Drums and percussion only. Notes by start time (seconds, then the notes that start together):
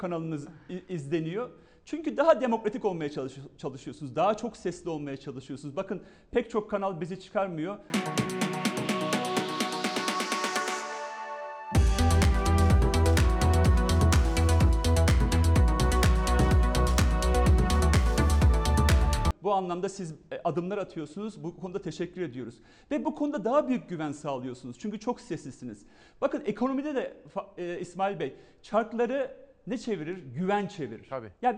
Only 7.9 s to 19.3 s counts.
7.94 snare, closed hi-hat
8.06 closed hi-hat
8.18 snare, open hi-hat, low conga
8.30 closed hi-hat
8.41 snare, closed hi-hat
8.53 closed hi-hat
8.65 snare, open hi-hat
8.77 closed hi-hat, low conga
8.89 snare, closed hi-hat
9.01 closed hi-hat
9.13 snare, open hi-hat
9.25 closed hi-hat
9.37 snare, closed hi-hat, low conga
9.49 closed hi-hat
9.60 snare, open hi-hat
9.72 open hi-hat
9.84 snare, closed hi-hat
9.96 snare, closed hi-hat, low conga
10.08 snare, open hi-hat
10.20 snare, closed hi-hat
10.32 snare, closed hi-hat
10.44 snare, closed hi-hat
10.56 snare, open hi-hat, low conga
10.68 snare, closed hi-hat
11.75 kick, closed hi-hat, crash, ride
11.87 closed hi-hat
11.99 open hi-hat, ride
12.11 snare, closed hi-hat
12.22 kick, snare, clap, closed hi-hat, ride, low conga
12.34 snare, closed hi-hat
12.45 open hi-hat, ride
12.58 snare, closed hi-hat
12.70 kick, closed hi-hat, ride
12.82 closed hi-hat, low conga
12.94 open hi-hat, ride
13.05 snare, closed hi-hat
13.17 kick, snare, clap, closed hi-hat, ride
13.30 closed hi-hat
13.41 open hi-hat, ride, low conga
13.54 closed hi-hat
13.64 kick, closed hi-hat, ride
13.77 closed hi-hat, ride
13.89 snare, open hi-hat, ride
14.01 closed hi-hat, low conga
14.12 kick, snare, clap, closed hi-hat, open hi-hat
14.25 snare, closed hi-hat
14.37 open hi-hat, ride
14.49 snare, closed hi-hat
14.60 kick, closed hi-hat, ride, low conga
14.73 closed hi-hat
14.84 open hi-hat, ride
14.97 closed hi-hat
15.08 kick, snare, clap, closed hi-hat, ride
15.20 closed hi-hat, low conga
15.32 open hi-hat, ride
15.44 closed hi-hat
15.55 kick, closed hi-hat, ride
15.68 closed hi-hat
15.79 open hi-hat, ride, low conga
15.91 snare, closed hi-hat
16.03 kick, snare, clap, closed hi-hat, ride
16.15 snare, closed hi-hat
16.27 open hi-hat, ride
16.39 snare, closed hi-hat, low conga
16.51 kick, closed hi-hat, ride
16.63 closed hi-hat
16.75 open hi-hat, ride
16.87 snare, closed hi-hat
16.98 kick, snare, clap, closed hi-hat, ride, low conga
17.11 closed hi-hat
17.22 open hi-hat, ride
17.35 closed hi-hat
17.46 kick, closed hi-hat, ride
17.58 closed hi-hat, ride, low conga
17.70 snare, open hi-hat, ride
17.82 closed hi-hat
17.94 kick, snare, clap, closed hi-hat, open hi-hat
18.06 snare, closed hi-hat
18.18 open hi-hat, ride, low conga
18.30 snare, closed hi-hat
18.42 kick, closed hi-hat, ride
18.54 closed hi-hat
18.65 open hi-hat, ride
18.77 closed hi-hat, low conga
18.89 kick, snare, clap, closed hi-hat, ride
19.01 closed hi-hat
19.13 open hi-hat, ride
19.25 open hi-hat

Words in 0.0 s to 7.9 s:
kanalınız izleniyor? Çünkü daha demokratik olmaya çalış- çalışıyorsunuz. Daha çok sesli olmaya çalışıyorsunuz. Bakın pek çok kanal bizi çıkarmıyor.